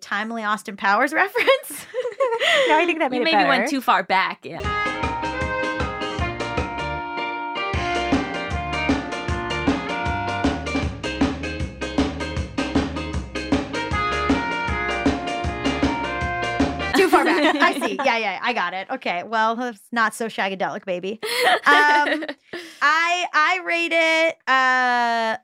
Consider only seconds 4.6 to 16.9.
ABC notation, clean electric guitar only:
X:1
M:4/4
L:1/8
Q:"Swing" 1/4=156
K:Bbmix
V:1 name="Clean electric guitar"
z [EAc] z [EAc] z [EAc] z [EAc] | z [FBd] z [FBd] z [FBd] z [FBd] | z [FBd] z [FBd] z [FBd] z [FBd] | z [FBd] z [FBd] z [FBd] z [FBd] |
z [EAc] z [EAc] z [EAc] z [EAc] | z [EAc] z [EAc] z [EAc] z [EAc] | z [FBd] z [FBd] z [FBd] z [FBd] | z [FBd] z [FBd] z [FBd] z [FBd] |]